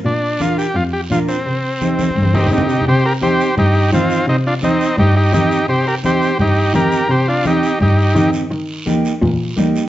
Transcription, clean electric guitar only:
\new Staff \with { instrumentName = "Clean electric guitar" } { \time 4/4 \key c \minor \tempo 4 = 170 r4 <d' f' bes'>8 r4. <d' f' bes'>8 r8 | r4 <c' ees' g'>8 r4. <c' ees' g'>8 r8 | r4 <c' ees' g'>8 r4. <c' ees' f'>8 r8 | r4 <c' ees' g'>8 r4. <c' ees' g'>8 r8 |
r4 <c' ees' g'>8 r4. <c' ees' g'>8 r8 | r4 <c' ees' g'>8 r4. <c' ees' g'>8 r8 | r4 <bes ees' g'>8 r4. <bes ees' g'>8 r8 | }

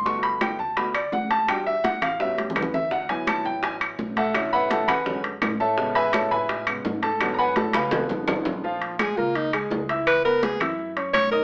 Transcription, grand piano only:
<<
  \new Staff \with { instrumentName = "Grand piano" } { \time 4/4 \key a \major \tempo 4 = 168 cis'''8 b''8 g''8 a''8 b''8 d''8 fis''8 a''8 | g''8 e''8 fis''8 eis''8 e''8 g'8 b'8 e''8 | fis''8 gis''8 a''8 g''8 gis''8 r4 <a' e'' fis'' a''>8~ | <a' e'' fis'' a''>8 <b' e'' fis'' b''>8 <a' e'' fis'' a''>8 <b' fis'' gis'' b''>4 r4 <a' cis'' e'' a''>8~ |
<a' cis'' e'' a''>8 <b' e'' gis'' b''>8 <a' cis'' e'' a''>8 <b' e'' gis'' b''>4 r4 <a' a''>8~ | <a' a''>8 <b' fis'' gis'' ais'' b''>8 <a' a''>8 <b' eis'' gis'' b''>4 r4. | \key des \major <f f' f''>4 <aes aes' aes''>8 <bes bes' bes''>4 <aes aes' aes''>4 <e' e'' e'''>8~ | <e' e'' e'''>8 <ces' ces'' ces'''>4 <fes' fes'' fes'''>4 <des' des'' des'''>4 <ees' ees'' ees'''>8 | }
  \new Staff \with { instrumentName = "Grand piano" } { \time 4/4 \key a \major <a b fis'>4. r8 <a b fis'>8 r4. | <g d' fis'>8 r4. <g b cis' fis'>8 r4. | r8 <fis b e'>2.~ <fis b e'>8 | <d e a cis'>4. r8 <d fis gis cis'>8 r4. |
<cis gis b>2~ <cis gis b>8 <cis gis b>8 r4 | <d fis b>2 <eis gis b>2 | \key des \major r1 | r1 | }
>>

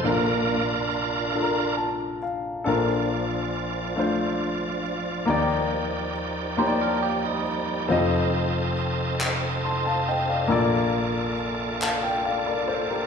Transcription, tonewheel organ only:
\new Staff \with { instrumentName = "Tonewheel organ" } { \time 6/8 \key bes \major \tempo 4. = 46 << { <f' bes'>2 r4 | <f d''>2.~ | <f d''>2. | <c' ees''>2. |
<bes d''>2. | } \\ { <bes, bes d'>8 r2 r8 | f'2. | <ees' g'>2. | <f' a'>2.~ |
<f' a'>2. | } >> }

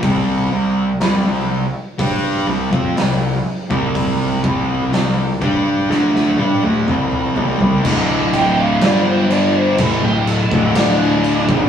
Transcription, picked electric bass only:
\new Staff \with { instrumentName = "Picked electric bass" } { \clef bass \time 4/4 \key c \mixolydian \tempo 4 = 62 c,8 c,8 c,16 c,8 r16 g,8 c,16 f,16 c,8 r16 c,16~ | c,8 c,8 c,8 g,8 d,8 g,16 d,16 c,8 c,16 c,16 | d,,4 g,,4 a,,16 d,,8 d,,4 gis,,16 | }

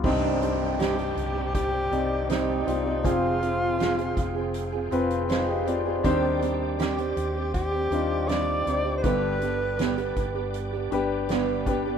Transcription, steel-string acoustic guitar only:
\new Staff \with { instrumentName = "Steel-string acoustic guitar" } { \time 4/4 \key c \minor \tempo 4 = 80 <c ees g c' d' g'>8 <g c' d' g'>8 <c ees g c' d' g'>16 <g c' d' g'>8 <g c' d' g'>8 <g c' d' g'>16 <g c' d' g'>8 <c ees g c' g'>8 <g c' d' g'>16 <g c' d' g'>16 | <f c' f' aes'>8 <f c' f' aes'>8 <f c' f' aes'>16 <c' f' aes'>8 <c' f' aes'>8 <c' f' aes'>16 <f c' f' aes'>8 <f c' f' aes'>8 <f c' f' aes'>16 <c' f' aes'>16 | <ees g c' d' g'>8 <g c' d' g'>8 <ees g c' d' g'>16 <c' d' g'>8 <c' d' g'>8 <c' d' g'>16 <g c' d' g'>8 <ees g c' d' g'>8 <g c' d' g'>16 <c' d' g'>16 | <g, d g b d' g'>8 <g b d' g'>8 <g, d g b d' g'>16 <g b d' g'>8 <g b d' g'>8 <g b d' g'>16 <g b d' g'>8 <g, d g b d' g'>8 <g b d' g'>16 <g b d' g'>16 | }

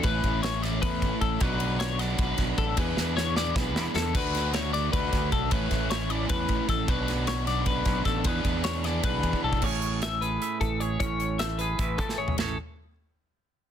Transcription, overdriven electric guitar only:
\new Staff \with { instrumentName = "Overdriven electric guitar" } { \time 7/8 \key a \major \tempo 4 = 153 <a, e a cis' e'>4. <a, e a cis' e'>2 | <b, fis b d' fis'>4. <b, fis b d' fis'>2 | <e b d' gis'>4. <e b d' gis'>2 | <d a d' fis'>4. <d a d' fis'>2 |
<a, e a cis' e'>4. <a, e a cis' e'>2 | <b, fis b d' fis'>4. <b, fis b d' fis'>2 | <e b d' gis'>4. <e b d' gis'>2 | r2. r8 |
r2. r8 | r2. r8 | }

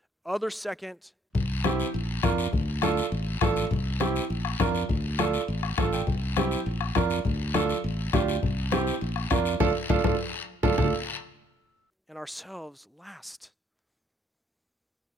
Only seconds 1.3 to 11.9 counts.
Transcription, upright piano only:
\new Staff \with { instrumentName = "Upright piano" } { \time 4/4 \key d \minor \tempo 4 = 204 r4 <c' e' g'>8 r4. <d' f' bes'>8 r8 | r4 <d' f' a'>8 r4. <d' f' a'>8 r8 | r4 <c' e' g'>8 r4. <d' f' bes'>8 r8 | r4 <d' f' a'>8 r4. <d' f' a' d''>8 g''8 |
r4 <c' e' g'>8 r4. <d' f' bes'>8 r8 | r4 <d' f' a'>8 r4. <d' f' g'>8 r8 | r4 <c' e' g'>8 r4. <d' f' bes'>8 r8 | <d' f' a'>8 r8 <d' f' a'>8 <d' f' a'>8 r4. <d' f' a'>8 |
<d' f' a'>8 r2. r8 | }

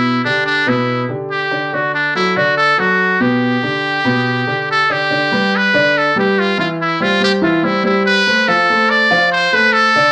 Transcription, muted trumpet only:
\new Staff \with { instrumentName = "Muted trumpet" } { \time 4/4 \key g \mixolydian \tempo 4 = 142 e'8 d'8 d'8 e'4 r8 g'4 | fis'8 d'8 e'8 fis'8 a'8 fis'4 g'8~ | g'2. a'8 g'8~ | g'4 b'4 a'8 g'8 f'8 f'8 |
e'8 f'8 g'8 f'8 e'8 e'8 b'4 | a'4 d''4 c''8 b'8 a'4 | }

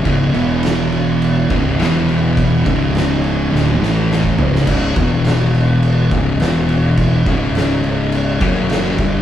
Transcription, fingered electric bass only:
\new Staff \with { instrumentName = "Fingered electric bass" } { \clef bass \time 4/4 \key cis \minor \tempo 4 = 104 cis,,8 e,,2 cis,,8 e,,4~ | e,,8 cis,,4. d,,8 a,,4 cis,,8 | cis,,8 e,,2 cis,,8 e,,4~ | e,,8 cis,,2 fis,,4 g,,8 | }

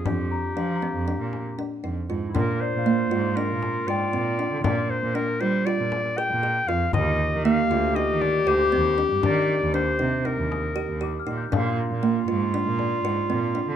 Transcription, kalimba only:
\new Staff \with { instrumentName = "Kalimba" } { \time 9/8 \key bes \mixolydian \tempo 4. = 79 d'4 d'8 c'8 d'4 d'8 ees'8 f'8 | d'4 bes8 f'8 d'4 f'8 c'8 d'8 | d'4 d'8 f'8 f'4 aes'8 aes'8 f'8 | d4 bes8 f'8 ees'4 g'8 c'8 d'8 |
d'4 d'8 ees'8 ees'4 g'8 g'8 ees'8 | d'4 bes8 f'8 d'4 f'8 c'8 d'8 | }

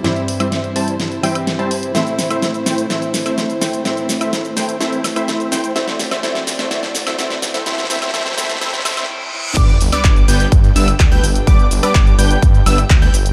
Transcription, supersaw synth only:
\new Staff \with { instrumentName = "Supersaw synth" } { \time 4/4 \key g \major \tempo 4 = 126 <g c' e' c'' e''>8 r16 <g c' e' c'' e''>8. <g c' e' c'' a''>8 r8 <g c' e' c'' g''>16 r8 <g c' e' c'' a''>16 r8 | <a c' e' c'' e''>8 r16 <a c' e' c'' e''>8. <a c' e' c'' g''>8 <a c' e' c'' e''>8 r16 <a c' e' c'' e''>8. <a c' e' c'' g''>8 | <a c' e' c'' e''>8 r16 <a c' e' c'' e''>8. <a c' e' c'' g''>8 <a c' e' c'' e''>8 r16 <a c' e' c'' e''>8. <a c' e' c'' g''>8 | <a c' e' c'' e''>8 r16 <a c' e' c'' e''>16 <a c' e' c'' e''>8 r16 <a c' e' c'' e''>16 <a c' e' c'' e''>8 r16 <a c' e' c'' e''>16 <a c' e' c'' e''>8 r16 <a c' e' c'' e''>16 |
<a c' e' c'' e''>8 <a c' e' c'' e''>8 <a c' e' c'' e''>8 <a c' e' c'' e''>8 <a c' e' c'' e''>8 <a c' e' c'' e''>8 r4 | <g b d' b' d''>8 r16 <g b d' b' d''>8. <g b d' b' g''>8 r8 <g b d' b' e''>16 r8 <g b d' b' g''>16 r8 | <g b d' b' d''>8 r16 <g b d' b' d''>8. <g b d' b' g''>8 r8 <g b d' b' e''>16 r8 <g b d' b' g''>16 r8 | }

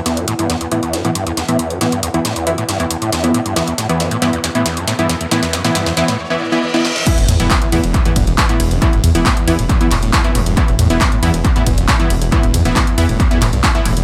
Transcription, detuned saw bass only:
\new Staff \with { instrumentName = "Detuned saw bass" } { \clef bass \time 4/4 \key e \minor \tempo 4 = 137 r1 | r1 | r1 | r1 |
r16 e,,16 e,16 e,,16 r8 e,16 e,,16 r16 e,16 e,,16 e,,16 r8 e,,16 e,,16 | r16 e,,16 e,16 e,,16 r8 e,16 e,,16 r16 e,16 e,,16 e,,16 r8 e,,16 e,,16 | r16 e,,16 e,16 e,,16 r8 e,16 e,,16 r16 e,16 e,,16 e,,16 r8 e,,16 e,,16 | r16 e,,16 e,16 e,,16 r8 e,16 e,,16 r16 e,16 e,,16 b,,16 r8 e,,16 e,,16 | }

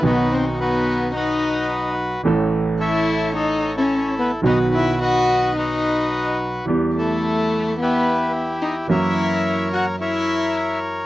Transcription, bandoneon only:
\new Staff \with { instrumentName = "Bandoneon" } { \time 4/4 \key b \phrygian \tempo 4 = 109 << { b'8 c''8 b'4 dis''4. r8 | r4 e''4 dis''8. cis''8. b'8 | dis''8 e''8 fis''4 dis''4. r8 | r8 a'4. b'4 r8 dis''8 |
e''4. fis''8 e''4. r8 | } \\ { <dis' fis'>4 <dis' fis'>4 <fis' b'>2 | r4 <a' cis''>4 a'8. <e' a'>4~ <e' a'>16 | <fis' b'>4 <b' dis''>4 <fis' b'>2 | r8 e'4. <e' g'>2 |
<ais' cis''>2 <ais' cis''>2 | } >> }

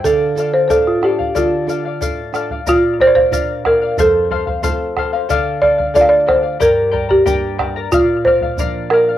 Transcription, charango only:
\new Staff \with { instrumentName = "Charango" } { \time 2/4 \key d \minor \tempo 4 = 92 <a' d'' f''>8 <a' d'' f''>16 <d'' f''>16 <a' d'' f''>8 <a' d'' f''>16 <d'' f''>16 | <a' d'' f''>8 <a' d'' f''>16 <d'' f''>16 <a' d'' f''>8 <a' d'' f''>16 <d'' f''>16 | <bes' d'' f''>8 <bes' d'' f''>16 <d'' f''>16 <bes' d'' f''>8 <bes' d'' f''>16 <d'' f''>16 | <a' c'' f''>8 <a' c'' f''>16 <c'' f''>16 <a' c'' f''>8 <a' c'' f''>16 <c'' f''>16 |
<a' d'' f''>8 <a' d'' f''>16 <d'' f''>16 <a' d'' f''>8 <a' d'' f''>16 <d'' f''>16 | <g' bes' d'' g'' bes''>8 <bes' d'' g'' bes''>16 <bes' d'' bes''>16 <g' bes' d'' g'' bes''>8 <bes' d'' g'' bes''>16 <bes' d'' bes''>16 | <bes' d'' f''>8 <bes' d'' f''>16 <d'' f''>16 <bes' d'' f''>8 <bes' d'' f''>16 <d'' f''>16 | }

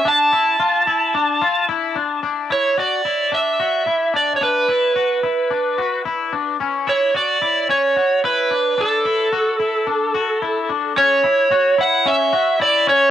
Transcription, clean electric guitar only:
\new Staff \with { instrumentName = "Clean electric guitar" } { \time 4/4 \key b \dorian \tempo 4 = 110 d'8 e'8 f'8 e'8 d'8 f'8 e'8 d'8 | d'8 e'8 fis'8 e'8 d'8 fis'8 e'8 d'8 | d'8 e'8 fis'8 e'8 d'8 fis'8 e'8 d'8 | cis'8 e'8 fis'8 e'8 cis'8 fis'8 e'8 d'8 |
d'8 e'8 fis'8 e'8 d'8 fis'8 e'8 d'8 | cis'8 e'8 fis'8 e'8 cis'8 fis'8 e'8 cis'8 | }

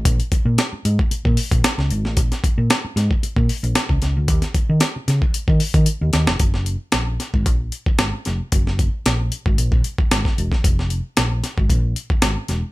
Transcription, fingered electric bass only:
\new Staff \with { instrumentName = "Fingered electric bass" } { \clef bass \time 4/4 \key ges \lydian \tempo 4 = 113 bes,,16 r8 bes,16 r8 aes,16 r8 bes,16 r16 bes,,16 r16 des,16 aes,,16 a,,16 | bes,,16 r8 bes,16 r8 aes,16 r8 bes,16 r16 bes,,16 r16 des,16 des,16 d,16 | ees,16 r8 ees16 r8 des16 r8 ees16 r16 ees16 r16 ees,16 ees,16 f,,16 | ges,,8. r16 bes,,8 r16 aes,,16 bes,,8 r8 aes,,16 r16 f,,16 r16 |
ges,,8. r16 bes,,8 r16 aes,,16 bes,,8 r8 aes,,16 r16 e,,16 r16 | f,,8. r16 bes,,8 r16 aes,,16 bes,,8 r8 aes,,16 r16 e,,16 r16 | }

